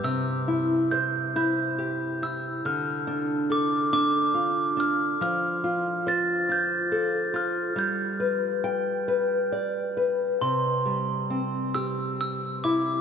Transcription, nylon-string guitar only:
X:1
M:6/8
L:1/8
Q:3/8=46
K:C
V:1 name="Nylon-string guitar"
C, E c E G E | D, D A D F D | F, F c F A F | G, B g B d B |
C, G, C G2 E |]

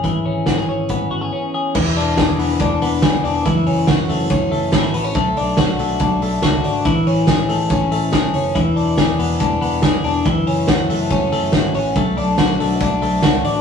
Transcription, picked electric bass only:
X:1
M:4/4
L:1/8
Q:1/4=141
K:Emix
V:1 name="Picked electric bass" clef=bass
G,,, G,,, G,,, G,,, G,,, G,,, z2 | E,,, E,,, E,,, E,,, E,,, E,,, F,,, E,,, | F,,, F,,, F,,, F,,, F,,, F,,, G,,, A,,, | B,,, B,,, z B,,, B,,, B,,, C,, G,,, |
A,,, A,,, A,,, A,,, A,,, A,,, B,,, F,,, | E,,, E,,, E,,, E,,, E,,, E,,, F,,, E,,, | F,,, F,,, F,,, F,,, F,,, F,,, G,,, A,,, | B,,, B,,, B,,, B,,, B,,, B,,, C,, A,,, |]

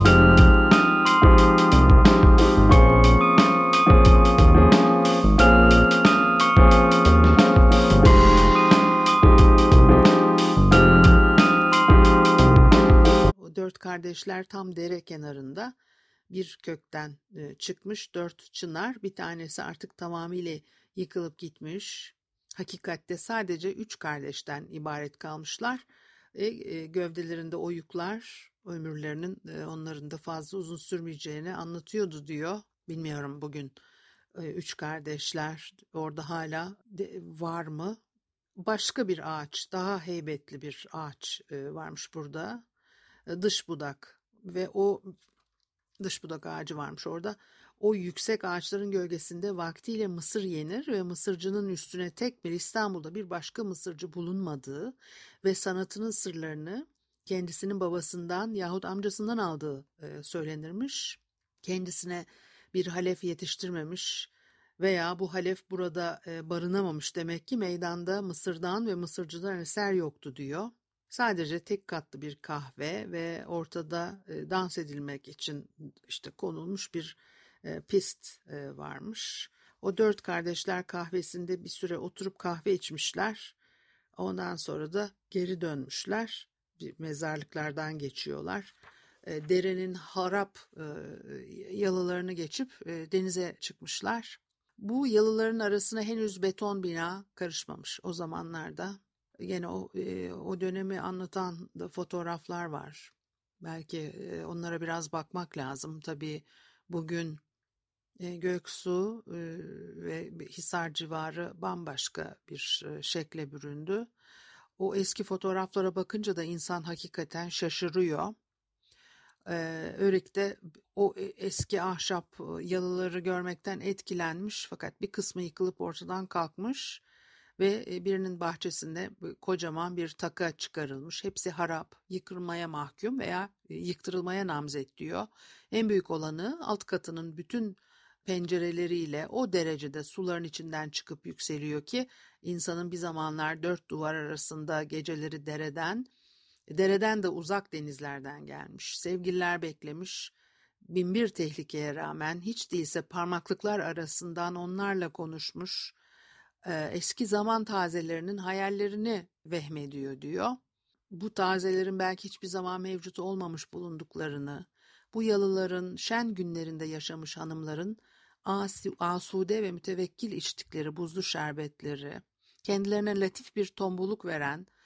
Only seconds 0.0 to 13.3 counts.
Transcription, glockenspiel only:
X:1
M:4/4
L:1/16
Q:"Swing 16ths" 1/4=90
K:Fm
V:1 name="Glockenspiel"
[f'f'']4 [e'e'']2 [c'c'']3 z6 z | [d'd'']3 [e'e''] z2 [e'e''] z8 z | [f'f'']4 [e'e'']2 [d'd'']3 z6 z | [c'c'']3 [e'e''] z2 [e'e''] z8 z |
[f'f'']4 [e'e'']2 [c'c'']3 z6 z |]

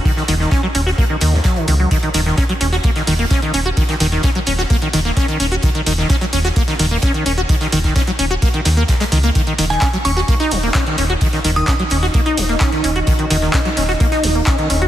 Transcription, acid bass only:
X:1
M:4/4
L:1/16
Q:1/4=129
K:Ebm
V:1 name="Acid bass" clef=bass
E, E, E, E, D G, D G B, E, E, E,, G, E, E, G, | E, E, E, E, D G, D G B, E, E, B, D E, D G | E, E, E, E, D G, D G B, E, E, B, D E, D G | E, E, E, E, D G, D G B, E, E, B, D E, D G |
E, E, E, E, D G, D G B, E, E, B, E,, A, E, B, | E, E, E, E, D G, D G B, E E, B, D E, D G | E, E, E, E, D G, D G B, E E, B, D E, D G | E, E, E, E, D G, D G B, E E, B, D E, D G |]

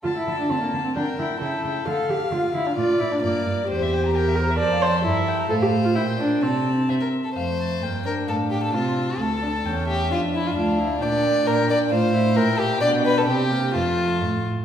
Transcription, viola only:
X:1
M:2/4
L:1/16
Q:1/4=131
K:Dm
V:1 name="Viola"
F E2 D C B,2 C | D2 E2 E4 | A2 G2 F2 E D | F2 E D B,4 |
[K:F] G6 B2 | d2 c2 E4 | A G2 F E2 D2 | C6 z2 |
A,4 B,2 D2- | D4 C4 | A,2 D2 ^C4 | D4 F2 E2 |
D8 | F2 E6 | D4 C2 B,2 | A,6 z2 |]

